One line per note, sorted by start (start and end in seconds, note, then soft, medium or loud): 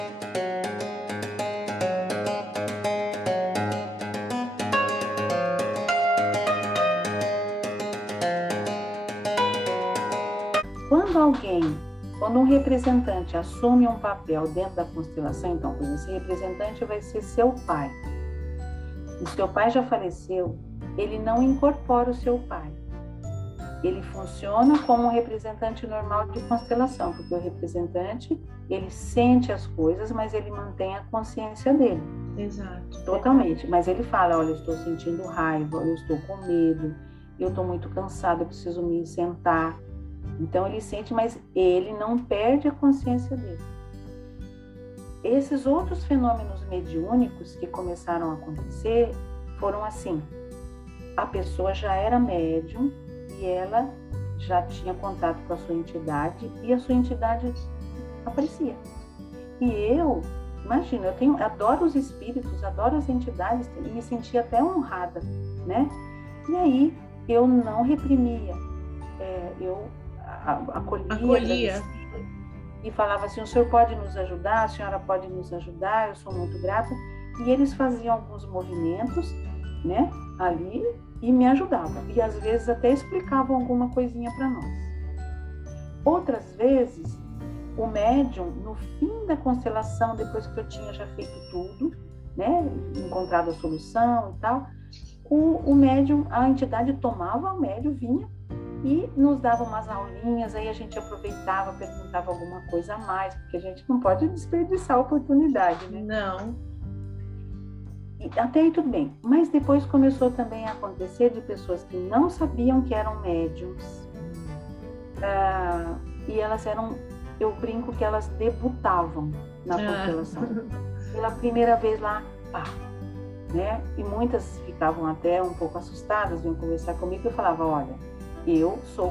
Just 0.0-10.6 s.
0.22 0.34 G#2 medium
0.35 0.63 F#3 medium
0.64 0.79 G#2 medium
0.80 1.08 G#3 medium
1.09 1.21 G#2 medium
1.22 1.38 G#2 medium
1.39 1.66 G#3 medium
1.68 1.80 G#2 medium
1.81 2.08 F#3 medium
2.10 2.25 G#2 loud
2.26 2.39 G#3 medium
2.55 2.67 G#2 medium
2.68 2.83 G#2 medium
2.84 3.12 G#3 medium
3.13 3.25 G#2 medium
3.26 3.54 F#3 medium
3.55 3.71 G#2 medium
3.72 3.83 G#3 medium
4.01 4.13 G#2 medium
4.14 4.29 G#2 medium
4.30 4.42 B3 medium
4.59 4.71 G#2 medium
4.72 4.87 G#2 medium
4.72 5.92 C#5 medium
4.88 5.00 G#3 medium
5.01 5.16 G#2 medium
5.17 5.29 G#2 medium
5.30 5.58 F3 medium
5.59 5.74 G#2 medium
5.76 6.16 G#3 medium
5.89 6.48 F5 loud
6.17 6.33 G#2 medium
6.34 6.45 G#3 medium
6.47 6.61 G#2 medium
6.47 6.74 D#5 medium
6.63 6.75 G#2 medium
6.76 7.03 F3 medium
6.76 9.05 D#5 medium
7.05 7.20 G#2 loud
7.21 7.62 G#3 medium
7.63 7.79 G#2 medium
7.80 7.91 G#3 medium
7.93 8.07 G#2 medium
8.09 8.21 G#2 medium
8.21 8.49 F3 medium
8.50 8.66 G#2 medium
8.66 9.07 G#3 medium
9.08 9.24 G#2 medium
9.25 9.36 G#3 medium
9.37 9.52 G#2 medium
9.37 10.54 B4 medium
9.54 9.66 G#2 medium
9.66 9.94 F#3 medium
9.95 10.11 G#2 medium
10.12 10.53 G#3 medium
10.54 10.63 G#2 medium
10.54 10.63 D#5 loud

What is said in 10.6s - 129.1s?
quando alguém, quando um representante assume um papel dentro da constelação, então, esse representante vai ser seu pai. E seu pai já faleceu, ele não incorpora o seu pai. Ele funciona como um representante normal de constelação, porque o representante, ele sente as coisas, mas ele mantém a consciência dele. Exato. Totalmente. Mas ele fala: olha, eu estou sentindo raiva, eu estou com medo, eu estou muito cansado, eu preciso me sentar. Então ele sente, mas ele não perde a consciência dele. Esses outros fenômenos mediúnicos que começaram a acontecer foram assim: a pessoa já era médium ela já tinha contato com a sua entidade e a sua entidade aparecia. E eu Imagina, eu tenho, adoro os espíritos, adoro as entidades e me sentia até honrada, né? E aí eu não reprimia, é, eu acolhia, acolhia. e falava assim: o senhor pode nos ajudar, a senhora pode nos ajudar, eu sou muito grata. E eles faziam alguns movimentos, né, ali e me ajudavam. E às vezes até explicavam alguma coisinha para nós. Outras vezes o médium, no fim da constelação, depois que eu tinha já feito tudo, né, encontrado a solução e tal, o, o médium, a entidade tomava o médium, vinha e nos dava umas aulinhas, aí a gente aproveitava, perguntava alguma coisa a mais, porque a gente não pode desperdiçar a oportunidade, né? Não. Até aí tudo bem, mas depois começou também a acontecer de pessoas que não sabiam que eram médiums, uh, e elas eram eu brinco que elas debutavam na ah. constelação. Pela primeira vez lá, pá, né? E muitas ficavam até um pouco assustadas, vinham conversar comigo e eu falava, olha, eu sou